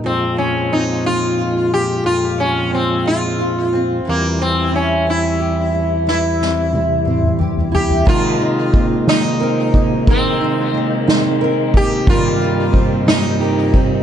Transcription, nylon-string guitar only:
\new Staff \with { instrumentName = "Nylon-string guitar" } { \time 6/8 \key aes \major \tempo 4. = 60 f,8 aes8 c'8 aes8 f'4 | f,8 aes8 c'8 aes8 f'8 c'8 | e8 c'8 e'8 c'8 g'8 e'8 | e8 c'8 e'8 c'8 g'8 e'8 |
<aes bes'>8 ees'8 c'8 ees'8 bes'8 ees'8 | <aes bes'>8 ees'8 c'8 ees'8 bes'8 ees'8 | <g bes'>8 ees'8 c'8 ees'8 bes'8 ees'8 | }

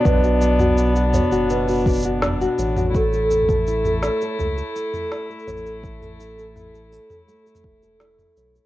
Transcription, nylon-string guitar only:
\new Staff \with { instrumentName = "Nylon-string guitar" } { \time 4/4 \key a \mixolydian \tempo 4 = 83 <b, d' fis' cis''>16 fis'16 d'16 fis'16 d'16 fis'16 cis''16 fis'16 b,16 fis'16 d'16 fis'16 d'16 fis'16 cis''16 fis'16 | a16 a'16 e'16 a'16 e'16 a'16 cis''16 a'16 a16 a'16 e'16 a'16 e'16 a'16 cis''16 a'16 | a16 a'16 e'16 a'16 e'16 a'16 cis''16 a'16 a16 a'16 e'16 a'16 e'16 a'16 cis''8 | }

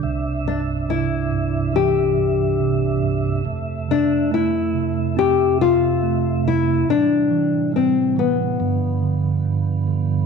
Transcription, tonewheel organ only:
\new Staff \with { instrumentName = "Tonewheel organ" } { \clef bass \time 4/4 \key c \major \tempo 4 = 70 << { e''1~ | e''1 | c2 b2 | } \\ { <c, c d'>1 | <f, c a>1 | <a, e g>2 <g, d f>2 | } >> }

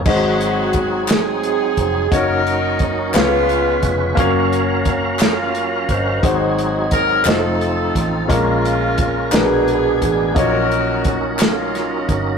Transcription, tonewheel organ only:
\new Staff \with { instrumentName = "Tonewheel organ" } { \time 6/8 \key aes \mixolydian \tempo 4. = 58 <ges c' ees' aes'>2. | <ges des' ees' bes'>4. <aes des' f' ces''>4. | <ges des' aes' bes' f''>2. | <ges c' ees' aes'>4. <f c' ees' a'>4. |
<aes des' f' bes'>4. <aes ces' d' aes'>4. | <ges des' ees' bes'>2. | }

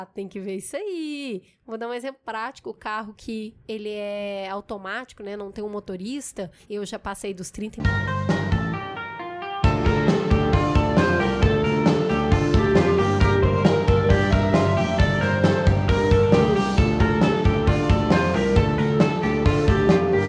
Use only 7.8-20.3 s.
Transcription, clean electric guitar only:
\new Staff \with { instrumentName = "Clean electric guitar" } { \time 4/4 \key d \minor \tempo 4 = 134 bes'8 c''8 bes'8 a'8 g'8 bes'8 f'8 g'8 | a'8 bes'8 a'8 g'8 f'8 a'8 f'8 g'8 | a'8 bes'8 a'8 g'8 f'8 a'8 f'8 g'8 | bes'8 c''8 bes'8 a'8 g'8 bes'8 f'8 g'8 |
a'8 bes'8 a'8 g'8 bes'8 a'8 g'8 g'8 | a'8 bes'8 a'8 g'8 f'8 a'8 f'8 g'8 | a'8 bes'8 a'8 g'8 f'8 a'8 f'8 g'8 | }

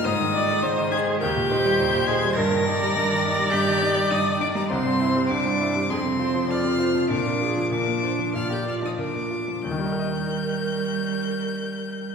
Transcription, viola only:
\new Staff \with { instrumentName = "Viola" } { \time 4/4 \key ees \major \tempo 4 = 100 c''8 d''8 c''4 bes'8 c''4. | bes'8 d''2.~ d''8 | c''2 aes'8 c''8 d''8 c''8 | bes'8 aes'8 bes'8 c''8 d''4 bes'8 r8 |
bes'1 | }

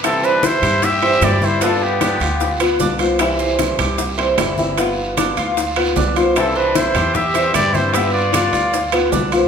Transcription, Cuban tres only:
\new Staff \with { instrumentName = "Cuban tres" } { \time 4/4 \key c \major \tempo 4 = 152 e'8 c''4 g'4 c''8 e'4 | b4 d'8 f'4 b8 d'8 c''8 | e'8 c''4 g'4 c''8 e'4 | b4 d'8 f'4 b8 d'8 c''8 |
e'8 c''4 g'4 c''8 e'4 | b4 d'8 f'4 b8 d'8 c''8 | }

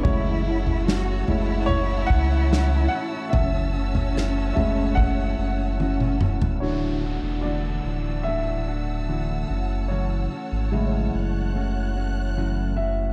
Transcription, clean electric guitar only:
\new Staff \with { instrumentName = "Clean electric guitar" } { \time 4/4 \key fis \minor \tempo 4 = 73 <fis, cis e a cis' fis'>8 <e a cis' fis'>8 <e a cis' fis'>8 <e a cis' fis'>4. <e a cis' fis'>8 <e a cis' fis'>8 | <fis, cis e a cis' fis'>8 <e a cis' fis'>8 <e a cis' fis'>8 <e a cis' fis'>4. <e a cis' fis'>8 <e a cis' fis'>8 | <d e a d' fis'>8 <a d' fis'>8 <d e a d' fis'>4 <e a d' fis'>8 <a d' fis'>8 <d e a d' fis'>8 <e a cis' fis'>8 | <fis, cis e a cis' fis'>8 <e a cis' fis'>8 <fis, cis e a cis' fis'>4 <e a cis' fis'>8 <e a cis' fis'>8 <fis, cis e a cis' fis'>8 <e a cis' fis'>8 | }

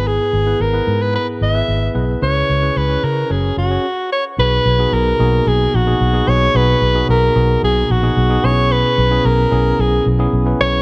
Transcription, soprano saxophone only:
\new Staff \with { instrumentName = "Soprano saxophone" } { \time 4/4 \key gis \minor \tempo 4 = 111 gis'4 ais'8. b'16 b'8 e''4 r8 | cis''4 b'8 ais'8 gis'8 fis'4 cis''8 | b'4 ais'4 gis'8 fis'4 cis''8 | b'4 ais'4 gis'8 fis'4 cis''8 |
b'4 ais'4 gis'8 r4 cis''8 | }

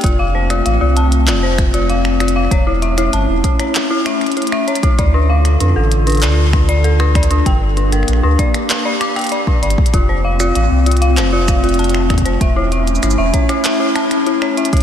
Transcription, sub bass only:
\new Staff \with { instrumentName = "Sub bass" } { \clef bass \time 4/4 \key f \major \tempo 4 = 97 f,,4 a,,16 c,8. f,,2 | e,,4 g,,16 e,,16 r2 r8 | d,4 f,16 a,,8. d,2 | g,,4 bes,,16 d,16 r2 g,,16 r16 |
f,,4 a,,16 c,8. f,,2 | e,,4 g,,16 e,,16 r2 r8 | }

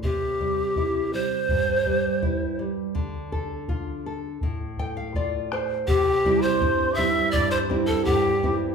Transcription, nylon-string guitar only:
\new Staff \with { instrumentName = "Nylon-string guitar" } { \time 2/4 \key c \mixolydian \tempo 4 = 82 << { r2 | r2 | r2 | r8 g''16 f''16 d''8 c''8 |
r2 | r2 | } \\ { c8 g8 e'8 g8 | g,8 g8 e'8 g8 | d8 a'8 f'8 a'8 | a,8 a'8 f'8 a'8 |
c8 <g c' e'>8 g,8 <g c' e'>8 | g,8 <g c' e'>8 g,8 <g c' e'>8 | } >> }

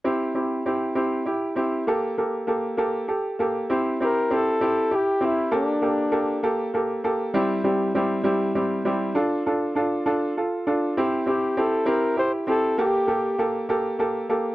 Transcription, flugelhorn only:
\new Staff \with { instrumentName = "Flugelhorn" } { \time 6/8 \key c \mixolydian \tempo 4. = 66 r2. | r2. | r8 bes'8 a'4 g'8 e'8 | d'4. r4. |
r2. | r2. | r8 g'8 a'8 bes'8 c''8 a'8 | g'4 r2 | }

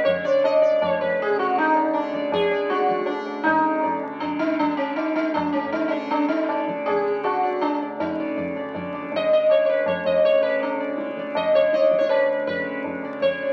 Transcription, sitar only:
\new Staff \with { instrumentName = "Sitar" } { \time 3/4 \tempo 4 = 160 << { r2. | r4. d''8 r8 d''8 | d''8 d''8 d''8 d''8 d''8 d''8 | r4 d''8 r4. |
r2. | r2 d''8 d''8 | r4. d''8 r8 d''8 | r8 d''8 d''8 d''8 d''8 d''8 |
r2. | r4. d''8 r8 d''8 | r4 d''8 d''8 d''8 r8 | r4. d''8 r8 d''8 | } \\ { cis''8 d''8 ees''8 d''8 cis''8 b'8 | gis'8 fis'8 ees'4 d'8 r8 | gis'4 fis'4 d'4 | ees'4. r8 d'8 ees'8 |
d'8 cis'8 ees'8 ees'8 d'8 cis'8 | ees'16. ees'32 d'8 d'8 ees'4 r8 | gis'4 fis'4 d'4 | ees'4. r4. |
ees''8 ees''8 cis''16. cis''32 b'8 cis''8 ees''8 | cis''8 b'8 d'8 r4. | ees''8 cis''8 ees''8. cis''16 b'4 | b'4. r8 cis''4 | } >> }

